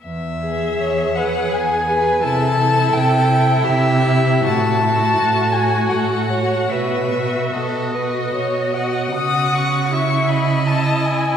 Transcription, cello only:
X:1
M:3/4
L:1/8
Q:1/4=79
K:E
V:1 name="Cello" clef=bass
E,,2 E,,2 E,,2 | =C,2 C,2 C,2 | A,,2 A,,2 A,,2 | B,,2 B,,2 B,,2 |
C,6 |]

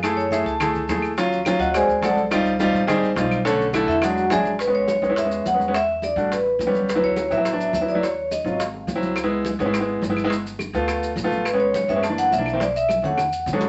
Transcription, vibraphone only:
X:1
M:4/4
L:1/8
Q:1/4=210
K:A
V:1 name="Vibraphone"
a c e a3 z2 | z3 [Fc^df] [G=c=dg]2 [Adfa] z | z8 | z3 [Ee] [Ff]2 [Gdeg] z |
B c c2 e2 f2 | e2 d2 B3 z | B c c e3 e d | c2 ^d2 =f3 z |
z8 | z8 | B c c e a f e2 | d e2 f3 z2 |]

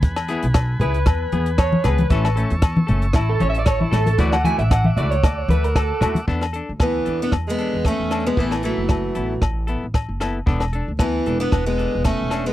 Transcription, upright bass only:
X:1
M:4/4
L:1/16
Q:"Swing 16ths" 1/4=115
K:Emix
V:1 name="Upright bass" clef=bass
E,,3 B,,,3 C,,2 E,,2 E,,4 C,,2 | A,,,3 E,,3 F,,,2 A,,,2 A,,,4 A,,,2 | D,,3 A,,,3 C,,2 D,,2 D,,4 ^D,,2 | E,,3 D,,3 E,,2 E,,3 E,,2 E,,3 |
A,,,3 F,,,3 A,,,2 A,,,3 A,,,2 F,,,3 | E,,,3 D,,3 E,,,2 E,,,3 E,,,2 E,,,3 |]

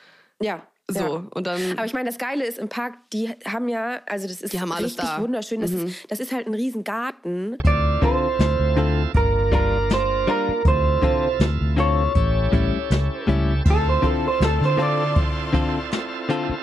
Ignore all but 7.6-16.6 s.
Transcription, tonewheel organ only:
X:1
M:4/4
L:1/8
Q:"Swing 16ths" 1/4=80
K:Dm
V:1 name="Tonewheel organ"
[CEFA]4 [B,DFB]4 | [C,EFA]4 [^CEGA]4 | [CEFA]8 |]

